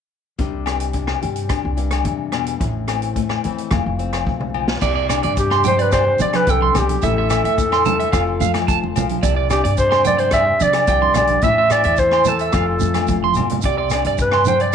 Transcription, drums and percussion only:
0.39 kick medium
0.39 closed hi-hat soft
0.66 cross-stick medium
0.66 closed hi-hat soft
0.66 low agogo medium
0.80 closed hi-hat soft
0.93 kick medium
0.93 closed hi-hat soft
1.07 cross-stick medium
1.07 low agogo medium
1.22 closed hi-hat soft
1.36 closed hi-hat soft
1.49 kick medium
1.49 cross-stick medium
1.49 closed hi-hat soft
1.49 low agogo medium
1.77 closed hi-hat soft
1.91 cross-stick medium
1.91 closed hi-hat soft
1.91 low agogo medium
2.05 kick medium
2.05 closed hi-hat soft
2.32 cross-stick medium
2.32 closed hi-hat soft
2.32 low agogo medium
2.46 closed hi-hat soft
2.61 kick medium
2.61 closed hi-hat soft
2.88 cross-stick medium
2.88 closed hi-hat soft
2.88 low agogo medium
3.02 closed hi-hat soft
3.16 kick medium
3.16 closed hi-hat soft
3.29 cross-stick medium
3.29 low agogo medium
3.44 closed hi-hat soft
3.58 closed hi-hat soft
3.71 kick medium
3.71 cross-stick medium
3.71 closed hi-hat soft
3.71 low agogo medium
3.99 closed hi-hat soft
4.13 cross-stick medium
4.13 closed hi-hat soft
4.13 low agogo medium
4.27 kick medium
4.40 mid tom soft
4.54 low agogo medium
4.68 snare medium
4.81 kick medium
4.81 crash medium
4.81 shekere medium
5.09 cross-stick medium
5.09 closed hi-hat soft
5.09 low agogo medium
5.09 shekere medium
5.23 closed hi-hat soft
5.37 kick medium
5.37 closed hi-hat soft
5.37 shekere medium
5.51 cross-stick medium
5.51 low agogo medium
5.64 closed hi-hat soft
5.64 high conga medium
5.64 low conga medium
5.64 shekere medium
5.79 closed hi-hat soft
5.92 kick medium
5.92 cross-stick medium
5.92 closed hi-hat soft
5.92 low agogo medium
5.92 shekere medium
6.19 closed hi-hat soft
6.19 high conga medium
6.19 shekere medium
6.33 cross-stick medium
6.33 closed hi-hat soft
6.33 high conga medium
6.33 low agogo medium
6.47 kick medium
6.47 closed hi-hat soft
6.47 shekere medium
6.61 high conga medium
6.75 cross-stick medium
6.75 closed hi-hat soft
6.75 low conga medium
6.75 low agogo medium
6.75 shekere medium
6.89 closed hi-hat medium
6.89 high conga medium
7.02 kick medium
7.02 closed hi-hat soft
7.02 shekere medium
7.30 cross-stick medium
7.30 closed hi-hat soft
7.30 low agogo medium
7.30 shekere medium
7.45 closed hi-hat soft
7.58 kick medium
7.58 closed hi-hat soft
7.58 shekere medium
7.72 cross-stick medium
7.72 low agogo medium
7.85 closed hi-hat soft
7.85 high conga medium
7.85 low conga medium
7.85 shekere medium
8.00 closed hi-hat soft
8.13 kick medium
8.13 cross-stick medium
8.13 closed hi-hat soft
8.13 low agogo medium
8.13 shekere medium
8.40 closed hi-hat soft
8.40 high conga medium
8.40 shekere medium
8.54 cross-stick medium
8.54 closed hi-hat soft
8.54 high conga medium
8.54 low agogo medium
8.68 kick medium
8.68 closed hi-hat soft
8.68 shekere medium
8.84 high conga medium
8.96 closed hi-hat soft
8.96 low conga medium
8.96 low agogo medium
8.96 shekere medium
9.09 closed hi-hat soft
9.09 high conga medium
9.23 kick medium
9.23 closed hi-hat soft
9.23 shekere medium
9.50 cross-stick medium
9.50 closed hi-hat soft
9.50 low agogo medium
9.50 shekere medium
9.65 closed hi-hat soft
9.77 kick medium
9.77 closed hi-hat soft
9.77 shekere medium
9.92 cross-stick medium
9.92 low agogo medium
10.04 closed hi-hat soft
10.04 high conga medium
10.04 low conga medium
10.04 shekere medium
10.18 closed hi-hat soft
10.31 kick medium
10.31 cross-stick medium
10.31 closed hi-hat medium
10.31 low agogo medium
10.31 shekere medium
10.60 closed hi-hat soft
10.60 high conga medium
10.60 shekere medium
10.73 cross-stick medium
10.73 closed hi-hat medium
10.73 low agogo medium
10.87 kick medium
10.87 closed hi-hat medium
10.87 shekere medium
11.03 high conga medium
11.14 cross-stick medium
11.14 closed hi-hat soft
11.14 low conga medium
11.14 low agogo medium
11.14 shekere medium
11.27 closed hi-hat soft
11.27 high conga medium
11.41 kick medium
11.41 closed hi-hat soft
11.41 low conga medium
11.41 shekere medium
11.70 cross-stick medium
11.70 closed hi-hat soft
11.70 low agogo medium
11.70 shekere medium
11.83 closed hi-hat soft
11.83 shekere soft
11.97 kick medium
11.97 closed hi-hat soft
11.97 shekere medium
12.11 cross-stick medium
12.11 low agogo medium
12.25 closed hi-hat soft
12.25 high conga medium
12.25 low conga medium
12.25 shekere medium
12.39 closed hi-hat soft
12.39 shekere soft
12.53 kick medium
12.53 cross-stick medium
12.53 closed hi-hat soft
12.53 low agogo medium
12.53 shekere medium
12.80 closed hi-hat soft
12.80 high conga medium
12.80 shekere medium
12.94 cross-stick medium
12.94 closed hi-hat soft
12.94 high conga medium
12.94 low agogo medium
12.94 shekere soft
13.07 kick medium
13.07 closed hi-hat soft
13.07 high conga soft
13.07 shekere medium
13.25 high conga medium
13.34 closed hi-hat soft
13.34 low agogo medium
13.34 shekere medium
13.38 low conga medium
13.49 closed hi-hat soft
13.49 low conga medium
13.62 kick medium
13.62 closed hi-hat soft
13.62 shekere medium
13.90 cross-stick medium
13.90 closed hi-hat soft
13.90 low agogo medium
13.90 shekere medium
14.04 closed hi-hat soft
14.18 kick medium
14.18 closed hi-hat soft
14.18 shekere medium
14.32 cross-stick medium
14.32 low agogo medium
14.45 closed hi-hat soft
14.45 high conga medium
14.45 low conga medium
14.45 shekere medium
14.60 closed hi-hat soft

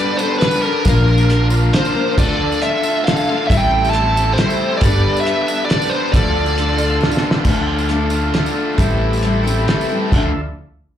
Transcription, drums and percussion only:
0.19 tambourine loud
0.41 snare medium
0.41 closed hi-hat medium
0.51 tambourine medium
0.85 kick loud
0.85 closed hi-hat medium
0.85 tambourine loud
1.07 tambourine soft
1.18 tambourine medium
1.30 closed hi-hat medium
1.50 tambourine loud
1.63 tambourine soft
1.73 snare medium
1.73 closed hi-hat medium
1.85 tambourine medium
2.17 kick loud
2.17 tambourine loud
2.17 crash loud
2.52 tambourine medium
2.62 closed hi-hat medium
2.83 tambourine loud
3.07 snare medium
3.07 closed hi-hat medium
3.17 tambourine medium
3.50 kick loud
3.50 closed hi-hat medium
3.50 tambourine loud
3.85 tambourine medium
3.93 closed hi-hat medium
4.17 tambourine loud
4.38 snare medium
4.38 closed hi-hat medium
4.50 tambourine medium
4.81 kick loud
4.81 closed hi-hat medium
4.81 tambourine loud
5.17 tambourine medium
5.26 closed hi-hat medium
5.48 tambourine loud
5.70 snare medium
5.70 closed hi-hat medium
5.82 tambourine medium
6.14 kick loud
6.14 closed hi-hat medium
6.14 tambourine medium
6.25 tambourine soft
6.37 tambourine soft
6.46 tambourine medium
6.58 closed hi-hat medium
6.68 tambourine soft
6.78 tambourine loud
7.01 snare medium
7.01 tambourine soft
7.11 tambourine medium
7.17 snare medium
7.31 snare loud
7.45 kick loud
7.45 crash loud
7.45 tambourine medium
7.56 tambourine soft
7.78 tambourine medium
7.89 closed hi-hat medium
7.89 tambourine soft
8.10 tambourine loud
8.34 snare medium
8.34 closed hi-hat medium
8.46 tambourine medium
8.78 kick loud
8.78 closed hi-hat medium
8.78 tambourine medium
8.92 tambourine soft
9.13 tambourine medium
9.23 closed hi-hat medium
9.23 tambourine soft
9.47 tambourine loud
9.68 snare loud
9.68 closed hi-hat medium
9.81 tambourine medium
10.12 kick loud
10.12 crash loud
10.12 tambourine medium

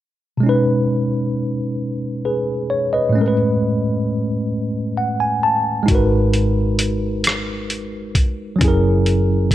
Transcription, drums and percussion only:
5.88 kick medium
5.88 closed hi-hat medium
6.33 closed hi-hat soft
6.79 closed hi-hat medium
7.24 cross-stick medium
7.24 closed hi-hat medium
7.70 closed hi-hat soft
8.15 kick medium
8.15 closed hi-hat soft
8.61 kick medium
8.61 closed hi-hat soft
9.06 closed hi-hat soft
9.51 kick medium

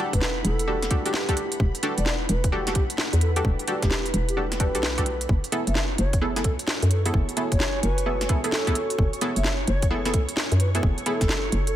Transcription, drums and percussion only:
0.13 kick loud
0.13 closed hi-hat medium
0.21 snare loud
0.45 closed hi-hat medium
0.59 closed hi-hat medium
0.82 snare medium
0.82 closed hi-hat medium
0.91 kick loud
0.91 closed hi-hat medium
1.06 closed hi-hat medium
1.14 snare loud
1.29 kick medium
1.29 closed hi-hat medium
1.37 closed hi-hat medium
1.52 closed hi-hat medium
1.60 kick loud
1.75 closed hi-hat soft
1.83 closed hi-hat loud
1.98 closed hi-hat medium
2.06 snare loud
2.29 closed hi-hat medium
2.44 kick loud
2.44 closed hi-hat medium
2.67 snare medium
2.67 closed hi-hat medium
2.75 kick loud
2.75 closed hi-hat loud
2.90 closed hi-hat medium
2.98 snare loud
3.13 closed hi-hat medium
3.21 closed hi-hat medium
3.36 closed hi-hat medium
3.45 kick loud
3.59 closed hi-hat soft
3.68 closed hi-hat loud
3.82 kick loud
3.82 snare medium
3.82 closed hi-hat medium
3.91 snare loud
4.06 closed hi-hat soft
4.14 closed hi-hat loud
4.29 closed hi-hat medium
4.52 snare medium
4.52 closed hi-hat medium
4.60 kick loud
4.60 closed hi-hat loud
4.75 closed hi-hat medium
4.83 snare loud
4.98 kick medium
4.98 closed hi-hat medium
5.06 closed hi-hat loud
5.21 closed hi-hat medium
5.29 kick loud
5.44 closed hi-hat soft
5.52 closed hi-hat loud
5.67 closed hi-hat medium
5.75 snare loud
5.98 closed hi-hat medium
6.13 kick loud
6.13 closed hi-hat medium
6.36 snare medium
6.36 closed hi-hat medium
6.44 kick loud
6.44 closed hi-hat loud
6.59 closed hi-hat medium
6.68 snare loud
6.82 closed hi-hat medium
6.91 closed hi-hat loud
7.06 closed hi-hat medium
7.14 kick loud
7.29 closed hi-hat soft
7.37 closed hi-hat loud
7.52 kick loud
7.52 closed hi-hat medium
7.60 snare loud
7.83 closed hi-hat medium
7.98 closed hi-hat medium
8.21 snare medium
8.21 closed hi-hat soft
8.29 kick loud
8.29 closed hi-hat loud
8.44 closed hi-hat medium
8.52 snare loud
8.67 kick medium
8.67 closed hi-hat medium
8.75 closed hi-hat medium
8.90 closed hi-hat medium
8.99 kick loud
9.13 closed hi-hat soft
9.21 closed hi-hat loud
9.36 closed hi-hat medium
9.44 snare loud
9.68 closed hi-hat medium
9.82 kick loud
9.82 closed hi-hat medium
10.05 snare medium
10.05 closed hi-hat soft
10.14 kick loud
10.14 closed hi-hat loud
10.29 closed hi-hat medium
10.37 snare loud
10.52 closed hi-hat soft
10.60 closed hi-hat medium
10.75 closed hi-hat medium
10.83 kick loud
10.98 closed hi-hat soft
11.06 closed hi-hat medium
11.21 kick loud
11.21 snare medium
11.21 closed hi-hat medium
11.29 snare loud
11.52 closed hi-hat medium
11.67 closed hi-hat medium

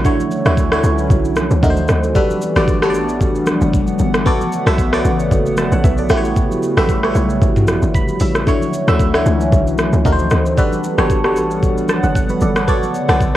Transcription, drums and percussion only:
0.04 kick loud
0.04 low conga medium
0.04 shaker medium
0.20 high conga medium
0.20 shaker medium
0.31 shaker loud
0.46 cross-stick loud
0.46 high conga medium
0.46 shaker medium
0.57 kick loud
0.57 shaker medium
0.72 cross-stick loud
0.72 shaker medium
0.84 shaker loud
0.98 shaker medium
1.10 kick loud
1.10 low conga medium
1.10 shaker medium
1.25 shaker medium
1.36 cross-stick medium
1.36 high conga medium
1.36 shaker medium
1.51 shaker medium
1.62 kick loud
1.62 low conga medium
1.62 shaker medium
1.77 high conga medium
1.77 shaker medium
1.88 cross-stick medium
1.88 shaker medium
2.03 shaker medium
2.15 kick loud
2.15 low conga medium
2.15 shaker medium
2.30 high conga medium
2.30 shaker medium
2.42 shaker medium
2.56 cross-stick loud
2.56 high conga medium
2.56 shaker medium
2.68 kick loud
2.68 shaker medium
2.82 cross-stick loud
2.82 shaker medium
2.94 shaker loud
3.09 shaker medium
3.20 kick loud
3.20 low conga medium
3.20 shaker medium
3.35 shaker soft
3.46 cross-stick medium
3.46 high conga medium
3.46 shaker medium
3.61 shaker medium
3.73 kick medium
3.73 low conga medium
3.73 shaker medium
3.87 high conga medium
3.87 shaker medium
3.99 shaker medium
4.14 cross-stick loud
4.14 shaker medium
4.25 kick loud
4.25 low conga medium
4.25 shaker medium
4.41 high conga medium
4.41 shaker medium
4.52 shaker loud
4.67 cross-stick loud
4.67 high conga medium
4.67 shaker medium
4.78 kick medium
4.78 shaker medium
4.93 cross-stick loud
4.93 shaker medium
5.05 shaker loud
5.19 shaker medium
5.31 kick loud
5.31 low conga medium
5.31 shaker medium
5.46 shaker medium
5.57 cross-stick medium
5.57 high conga medium
5.57 shaker medium
5.72 shaker medium
5.84 kick loud
5.84 low conga medium
5.84 shaker medium
5.98 high conga medium
5.98 shaker medium
6.09 cross-stick medium
6.09 shaker medium
6.25 shaker medium
6.36 kick loud
6.36 low conga medium
6.36 shaker medium
6.51 high conga medium
6.51 shaker medium
6.63 shaker loud
6.77 cross-stick loud
6.77 high conga medium
6.77 shaker medium
6.89 kick loud
6.89 shaker medium
7.03 cross-stick loud
7.03 shaker medium
7.15 shaker loud
7.30 shaker medium
7.42 kick loud
7.42 low conga medium
7.42 shaker medium
7.56 mid tom loud
7.56 shaker soft
7.67 cross-stick medium
7.67 high conga medium
7.67 shaker medium
7.82 shaker medium
7.94 kick loud
7.94 low conga medium
7.94 shaker medium
8.08 high conga medium
8.08 shaker medium
8.20 open hi-hat medium
8.20 shaker medium
8.35 cross-stick medium
8.35 shaker medium
8.47 kick loud
8.47 low conga medium
8.47 shaker medium
8.62 high conga medium
8.62 shaker medium
8.73 shaker loud
8.88 cross-stick loud
8.88 high conga medium
8.88 shaker medium
8.99 kick loud
8.99 shaker medium
9.14 cross-stick loud
9.14 shaker medium
9.26 shaker loud
9.40 shaker medium
9.52 kick loud
9.52 low conga medium
9.52 shaker medium
9.67 shaker soft
9.78 cross-stick loud
9.78 high conga medium
9.78 shaker medium
9.93 shaker medium
10.04 kick loud
10.04 low conga medium
10.04 shaker medium
10.19 high conga medium
10.19 shaker soft
10.30 cross-stick medium
10.30 shaker medium
10.46 shaker medium
10.57 kick loud
10.57 low conga medium
10.57 shaker medium
10.72 high conga medium
10.72 shaker medium
10.84 shaker loud
10.98 cross-stick loud
10.98 high conga medium
10.98 shaker medium
11.10 kick loud
11.10 shaker medium
11.24 cross-stick loud
11.24 shaker medium
11.36 shaker loud
11.51 shaker medium
11.63 kick loud
11.63 low conga medium
11.63 shaker medium
11.78 shaker medium
11.88 cross-stick medium
11.88 high conga medium
11.88 shaker medium
12.03 shaker medium
12.15 kick loud
12.15 low conga medium
12.15 shaker medium
12.29 high conga medium
12.29 shaker medium
12.41 shaker medium
12.56 cross-stick loud
12.56 shaker medium
12.68 kick loud
12.68 low conga medium
12.68 shaker medium
12.83 high conga medium
12.83 shaker medium
12.94 shaker medium
13.09 cross-stick loud
13.09 high conga medium
13.09 shaker medium
13.20 kick loud
13.20 shaker medium

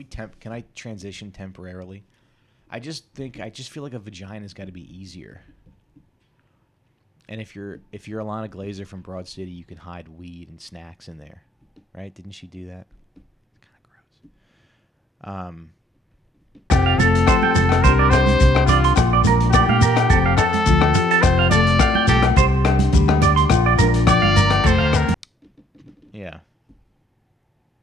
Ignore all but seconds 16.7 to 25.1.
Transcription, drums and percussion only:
16.71 kick loud
16.71 cross-stick medium
16.71 closed hi-hat soft
16.71 low agogo medium
16.71 shekere medium
17.00 closed hi-hat soft
17.00 high conga medium
17.00 low conga medium
17.00 shekere medium
17.15 closed hi-hat soft
17.27 kick medium
17.27 cross-stick medium
17.27 closed hi-hat medium
17.27 low agogo medium
17.27 shekere medium
17.43 high conga medium
17.55 closed hi-hat soft
17.55 high conga medium
17.55 low conga medium
17.55 shekere medium
17.69 cross-stick medium
17.69 closed hi-hat soft
17.69 low agogo medium
17.84 kick medium
17.84 closed hi-hat medium
17.84 shekere medium
18.11 cross-stick medium
18.11 closed hi-hat soft
18.11 low agogo medium
18.11 shekere medium
18.26 closed hi-hat soft
18.26 high conga medium
18.26 shekere soft
18.40 kick medium
18.40 closed hi-hat medium
18.40 shekere medium
18.55 cross-stick medium
18.55 low agogo medium
18.68 closed hi-hat medium
18.68 low conga medium
18.68 shekere medium
18.84 closed hi-hat medium
18.96 kick loud
18.96 cross-stick medium
18.96 closed hi-hat medium
18.96 low agogo medium
18.96 shekere medium
19.24 closed hi-hat medium
19.24 high conga medium
19.24 low conga medium
19.24 shekere medium
19.40 closed hi-hat medium
19.53 kick medium
19.53 cross-stick medium
19.53 closed hi-hat medium
19.53 low agogo medium
19.53 shekere medium
19.69 high conga medium
19.81 closed hi-hat soft
19.81 high conga medium
19.81 low conga medium
19.81 shekere loud
19.96 cross-stick medium
19.96 closed hi-hat medium
19.96 low agogo medium
20.10 kick medium
20.10 closed hi-hat medium
20.10 shekere medium
20.37 cross-stick medium
20.37 closed hi-hat soft
20.37 low agogo medium
20.37 shekere medium
20.53 closed hi-hat soft
20.53 high conga medium
20.53 shekere soft
20.66 kick medium
20.66 closed hi-hat soft
20.66 shekere medium
20.81 cross-stick medium
20.81 low agogo medium
20.95 closed hi-hat medium
20.95 low conga medium
20.95 shekere medium
21.11 closed hi-hat soft
21.23 kick medium
21.23 cross-stick medium
21.23 closed hi-hat medium
21.23 low agogo medium
21.23 shekere medium
21.51 closed hi-hat medium
21.51 high conga medium
21.51 low conga medium
21.51 shekere medium
21.67 closed hi-hat soft
21.79 kick medium
21.79 cross-stick medium
21.79 closed hi-hat soft
21.79 low agogo medium
21.79 shekere medium
21.95 high conga medium
22.07 closed hi-hat soft
22.07 high conga medium
22.07 low conga medium
22.07 shekere loud
22.23 cross-stick medium
22.23 closed hi-hat soft
22.23 low agogo medium
22.36 kick medium
22.36 closed hi-hat soft
22.36 shekere medium
22.65 cross-stick medium
22.65 closed hi-hat soft
22.65 low agogo medium
22.79 closed hi-hat medium
22.79 high conga medium
22.93 kick medium
22.93 closed hi-hat medium
22.93 low conga medium
22.93 shekere medium
23.08 cross-stick medium
23.08 high conga medium
23.08 low agogo medium
23.22 closed hi-hat medium
23.22 low conga medium
23.22 shekere medium
23.37 closed hi-hat soft
23.37 shekere soft
23.50 kick loud
23.50 cross-stick medium
23.50 closed hi-hat medium
23.50 low agogo medium
23.50 shekere medium
23.79 closed hi-hat medium
23.79 high conga medium
23.79 low conga medium
23.79 shekere medium
23.94 closed hi-hat medium
24.07 kick medium
24.07 cross-stick medium
24.07 closed hi-hat medium
24.07 low agogo medium
24.07 shekere medium
24.23 high conga medium
24.36 closed hi-hat medium
24.36 high conga medium
24.36 low conga medium
24.36 shekere medium
24.50 cross-stick medium
24.50 closed hi-hat medium
24.50 low agogo medium
24.64 kick medium
24.64 crash medium
24.64 shekere medium
24.93 cross-stick medium
24.93 closed hi-hat soft
24.93 low agogo soft
24.93 shekere medium
25.08 closed hi-hat soft
25.08 high conga medium
25.08 low conga medium
25.08 shekere soft

